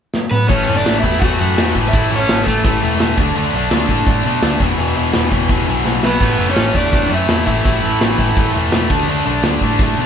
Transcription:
0.14 snare
0.31 B3 B4, mid tom
0.49 A1 A2 E3 A3 C#4 C#5, kick, open hi-hat
0.68 F#1 A2 E3 A3
0.77 D4 D5
0.85 A1 A2 E3 A3, snare, open hi-hat
1.00 A2 E4 E5
1.04 E2 E3 A3, kick
1.19 E2 A2 F#5, kick, open hi-hat
1.23 E3 A3 F#4
1.40 F#2 A2 E3 A3
1.57 E2 A2 E3 A3, snare, open hi-hat
1.75 A1 A2 E3 A3, kick
1.89 A2 E3 E5
1.93 A1 A3 E4, kick, open hi-hat
2.11 A1 A2 E3 A3
2.16 C#5
2.20 C#4
2.29 A1 A2 E3 A3, snare, open hi-hat
2.43 A1 A2 A3 A4, kick
2.47 E3 A3
2.64 A1 A2 E3 A3, kick, open hi-hat
2.82 E1 A2 E3 A3
3.00 E1 A2 E3 A3, snare, open hi-hat
3.18 D2 D3 A3 D4, kick
3.36 D2 D3 A3 D4, open hi-hat
3.54 B1 D3 A3 D4
3.71 D2 D3, snare, open hi-hat
3.75 A3 D4
3.89 A2 D3 A3 D4, kick
4.06 A2 D3, kick, open hi-hat
4.10 A3 D4
4.25 B2 D3 A3 D4
4.42 D2 D3 A3 D4, snare, open hi-hat
4.60 E1 E2 B2 E3, kick
4.78 E1 E2 B2 E3, open hi-hat
4.96 E1 E2 B2 E3
5.13 E1 E2 B2 E3, snare, open hi-hat
5.31 E1 E2 B2 E3, kick
5.49 E1 E2 B2 E3, kick, open hi-hat
5.67 B1 E2 B2 E3
5.84 B1 E2 B2 E3, snare
6.03 B1 E2 B2 E3 B3 B4, snare
6.20 A1 A2 E3 A3, kick, open hi-hat, crash
6.39 F#1 A2 E3 A3
6.49 C#4 C#5
6.56 A1 A2 E3 A3, snare, open hi-hat
6.75 E2 A2 E3 A3 D4 D5, kick
6.92 E2 A2 E3 A3, kick, open hi-hat
7.10 F#2 A2 E3 A3 E4
7.14 E5
7.28 E2 A2 E3 A3, snare, open hi-hat
7.46 A1 A2 E3 A3 E4 E5, kick
7.65 A1 A2 E3 A3, kick, open hi-hat
7.82 A1 A2 E3 A3
8.01 A1 A2 E3 A3, snare, open hi-hat
8.18 A1 A2 E3 A3, kick
8.37 A1 A2 E3 A3, kick, open hi-hat
8.54 E1 A2 E3 A3
8.72 E1 A2 E3 A3, snare, open hi-hat
8.90 D2 D3 A3 D4, kick, crash
9.07 D2 D3 A3 D4
9.26 B1 D3 A3 D4
9.42 D2 D3 A3 D4, snare, open hi-hat
9.61 A2 D3 A3 D4, kick
9.79 A2 D3 A3 D4, kick, open hi-hat
9.98 B2 D3 A3 D4

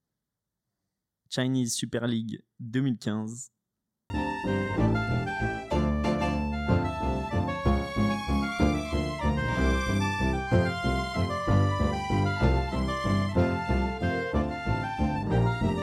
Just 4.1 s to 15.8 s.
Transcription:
Already playing: A#5
4.13 D2 D3 F3 C4 D4 F4 G4 A5
4.43 G1 G2 F3 C4 D4 F4 G4 C5
4.61 F#1 G1
4.70 G1 G#1
4.77 A1 A2 E3 A3 D4 G4 D5 A5
4.95 F5
5.09 E1 E2 E3 A3 D4 G4
5.26 G5
5.40 A1 A2 E3 A3 C#4 G4 E5
5.68 D5 E5 F5 A5
5.72 D2 D3 F3 A3 C4 D4 F4 D5
6.04 D2 D3 F3 A3 C4 D4 F4 D5 F5 A5
6.20 D2 D3 F3 A3 C4 D4 F4 D5 F5 A5
6.52 F5
6.68 F2 D3 F3 A3 C4 D4 F4 A5
6.84 E5
7.00 C2 C3 D3 A3 C4 D4 F4
7.31 F2 D3 F3 A3 C4 D4 F4 D5
7.48 C#5
7.64 C#2 C#3 F3 G#3 C#4 F4 C#6
7.96 G#1 G#2 C#3 F3 G#3 C#4 F4
8.10 G#5
8.28 C#2 C#3 F3 G#3 C#4 F4
8.42 F5
8.58 D2 D3 F3 A#3 D4 F4 D6
8.74 E5
8.90 D2 D3 F3 A#3 D4 F4 C6
9.21 D2 D3 F3 A#3 D4 F4 D5 A#5
9.37 A#1 C5
9.44 A1 A#1
9.51 B1 C2 G3 C4 D6
9.55 C2 C3 E3 G3 E4
9.87 G1 G2 C3 E3 G3 C4 E4
10.01 A5
10.19 C2 C3 E3 G3 C4 E4
10.33 G5
10.50 F2 C3 F3 A3 C4 F4 C6
10.65 F5
10.83 C2 C3 F3 A3 C4 F4
11.14 F2 C3 F3 A3 C4 F4 E5
11.30 D5
11.47 G1 G2 D3 G3 B3 F4 B5
11.79 D2 D3 G3 B3 F4
11.93 G5
12.10 G1 G2 D3 G3 B3 F4
12.25 F5
12.40 C2 C3 F3 A3 C4 F4 A5
12.71 C2 C3 E3 G3 C4 E4 E5 C6
12.88 D5
13.04 G1 G2 C3 E3 G3 C4 E4
13.28 E5
13.35 F2 C3 F3 A3 C4 F4 F5 A5
13.68 C2 C3 F3 A3 C4 F4 A4
14.01 F2 C3 F3 A3 C4 F4 C5 F5
14.10 A#4
14.19 C5
14.34 D2 D3 A3 C4 D4 F4 D5 A5
14.50 F5
14.66 A1 A2 D3 A3 C4 D4 F4
14.83 G5
14.98 D2 D3 A3 C4 D4 F4
15.13 G#1 A5
15.18 G1
15.23 G#1 A1
15.29 A#1 A#2 F3 A#3 D4 G4 G5 A#5
15.46 F5
15.62 F1 F2 F3 A#3 D4 G4 E5
15.77 D5

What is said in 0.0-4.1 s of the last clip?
Chinese Super League 2015.